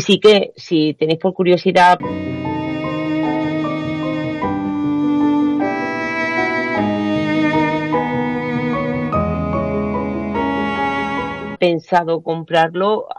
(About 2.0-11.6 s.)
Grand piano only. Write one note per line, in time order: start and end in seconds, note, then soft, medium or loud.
2.03 4.39 F#2 soft
2.03 2.43 B4 soft
2.03 2.45 B5 medium
2.26 2.58 C3 soft
2.45 2.78 D#3 soft
2.45 2.83 A4 soft
2.45 2.85 A5 medium
2.66 2.97 C4 soft
2.84 3.17 D#3 soft
2.84 3.22 C5 soft
2.84 3.24 C6 medium
3.06 3.37 D#4 soft
3.23 3.56 C4 soft
3.23 3.61 A4 soft
3.23 3.62 F#5 soft
3.23 3.63 A5 medium
3.44 3.76 D#3 soft
3.64 3.97 C4 soft
3.64 4.01 D5 soft
3.64 4.04 D6 medium
3.85 4.16 D#3 soft
4.03 4.36 C4 soft
4.03 4.41 C5 soft
4.03 4.43 C6 soft
4.24 4.44 D#3 soft
4.42 6.74 G2 soft
4.42 5.18 B4 medium
4.42 5.18 G5 medium
4.42 5.21 B5 medium
4.65 4.95 G3 soft
4.84 5.15 D3 soft
5.03 5.34 B3 soft
5.21 5.54 D4 soft
5.21 5.59 A4 soft
5.21 5.60 A5 medium
5.42 5.73 B3 soft
5.60 5.93 D4 soft
5.60 6.35 G4 soft
5.60 6.35 D5 medium
5.60 6.38 G5 medium
5.81 6.12 B3 soft
6.01 6.32 D4 soft
6.20 6.51 B3 soft
6.37 6.70 D4 soft
6.37 6.75 F#4 soft
6.37 6.77 F#5 medium
6.57 6.77 B3 soft
6.75 9.09 G#2 medium
6.75 7.50 G#4 soft
6.75 7.50 D#5 soft
6.75 7.54 G#5 medium
6.96 7.28 G#3 soft
7.15 7.47 D#3 soft
7.34 7.66 B3 soft
7.53 7.86 D#3 soft
7.53 7.91 A#4 medium
7.53 7.94 A#5 medium
7.74 8.06 D#4 soft
7.92 8.26 B3 soft
7.92 8.70 B4 medium
7.92 8.70 G#5 medium
7.92 8.73 B5 medium
8.14 8.46 D#3 soft
8.34 8.66 B3 soft
8.56 8.87 D#3 soft
8.73 9.06 B3 soft
8.73 9.11 C#5 medium
8.73 9.13 C#6 medium
8.94 9.14 D#3 soft
9.12 11.57 E2 medium
9.12 9.51 D#5 medium
9.12 9.53 D#6 medium
9.34 9.66 C#3 soft
9.53 9.87 E3 soft
9.53 9.91 C#5 medium
9.53 9.94 C#6 medium
9.74 10.06 G#3 soft
9.94 10.28 C#4 soft
9.94 10.33 B4 medium
9.94 10.35 B5 medium
10.15 10.48 E4 soft
10.34 10.69 C#4 soft
10.34 10.74 A#4 medium
10.34 10.77 A#5 medium
10.57 10.91 G#3 soft
10.76 11.12 C#4 soft
10.76 11.17 G#4 soft
10.76 11.19 G#5 medium
10.98 11.33 G#3 soft
11.17 11.54 C#4 soft
11.17 11.57 B4 soft
11.17 11.57 B5 medium
11.41 11.57 G#3 soft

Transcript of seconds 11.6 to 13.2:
pensado comprarlo,